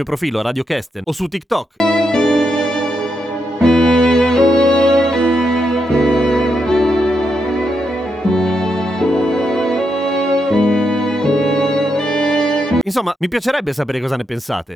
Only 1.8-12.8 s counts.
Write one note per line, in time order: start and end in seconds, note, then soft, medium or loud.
1.80 2.11 G#2 medium
1.80 3.62 D4 medium
1.80 2.13 E4 loud
1.80 5.89 G#4 medium
1.80 5.89 B4 medium
1.80 2.15 E5 medium
2.11 3.58 B3 medium
2.11 3.23 D4 medium
2.11 3.58 D4 medium
2.11 2.24 G#4 medium
2.11 3.58 G#4 medium
2.11 3.24 D5 medium
2.32 2.43 D5 medium
2.51 2.62 G#5 medium
2.69 2.80 G#5 medium
2.87 2.98 G#4 loud
3.26 3.36 D5 medium
3.60 4.34 E2 medium
3.60 4.39 B3 loud
3.60 3.72 E4 medium
3.60 8.22 E4 medium
3.60 4.38 B4 loud
3.81 3.92 B4 medium
4.00 4.11 G#4 medium
4.36 5.85 B3 medium
4.36 5.14 C#4 loud
4.36 4.48 E4 loud
4.36 5.85 E4 medium
4.36 5.85 G#4 medium
4.36 5.14 C#5 loud
4.56 4.67 B4 medium
4.74 4.86 E5 medium
4.93 5.04 E5 medium
5.12 5.88 B3 loud
5.12 5.24 E4 medium
5.12 5.88 B4 medium
5.50 5.62 B4 medium
5.88 6.65 D2 medium
5.88 6.67 B3 medium
5.88 6.01 D4 medium
5.88 10.50 F#4 medium
5.88 6.65 B4 medium
5.88 8.23 D5 medium
6.09 6.20 A4 medium
6.27 6.39 F#4 soft
6.66 7.45 A3 medium
6.66 6.78 D4 medium
6.66 8.19 D4 soft
6.66 8.20 E4 soft
6.66 8.20 F#4 soft
6.66 7.48 A4 medium
6.85 6.97 A4 soft
7.05 7.17 D5 soft
7.24 7.36 D5 soft
7.43 7.68 B3 medium
7.43 7.55 D4 medium
7.43 7.68 B4 medium
7.67 7.86 C#4 medium
7.67 7.88 C#5 medium
7.84 8.07 B3 medium
7.84 7.96 A4 soft
7.84 8.06 B4 medium
8.05 8.24 G#3 medium
8.05 8.24 G#4 soft
8.22 8.99 F#2 medium
8.22 9.02 A3 medium
8.22 10.46 E4 medium
8.22 8.34 F#4 medium
8.22 9.03 A4 medium
8.22 10.50 C#5 soft
8.42 8.54 C#5 soft
8.62 8.73 A4 soft
9.00 9.79 B3 medium
9.00 10.46 C#4 soft
9.00 10.46 E4 soft
9.00 9.12 F#4 medium
9.00 10.46 A4 soft
9.00 9.80 B4 medium
9.20 9.31 C#5 soft
9.40 9.50 E5 medium
9.57 9.68 E5 medium
9.76 10.54 C#4 medium
9.76 9.87 F#4 medium
9.76 10.51 C#5 medium
10.49 11.21 G#2 medium
10.49 12.71 D3 medium
10.49 11.23 B3 medium
10.49 10.61 G#4 medium
10.49 12.81 G#4 medium
10.49 11.26 B4 medium
10.49 12.81 B4 medium
10.70 10.80 D5 medium
10.88 10.98 B4 medium
11.22 12.67 D3 soft
11.22 12.67 B3 soft
11.22 11.96 C#4 medium
11.22 11.35 G#4 medium
11.22 12.67 G#4 soft
11.22 12.00 C#5 medium
11.43 11.54 D5 medium
11.61 11.71 G#5 medium
11.80 11.91 G#5 medium
11.97 12.73 D4 medium
11.97 12.09 G#4 medium
11.97 12.71 D5 medium
12.35 12.45 D5 medium
12.70 12.81 E2 medium
12.70 12.81 B3 medium
12.70 12.81 E4 medium
12.70 12.81 B4 medium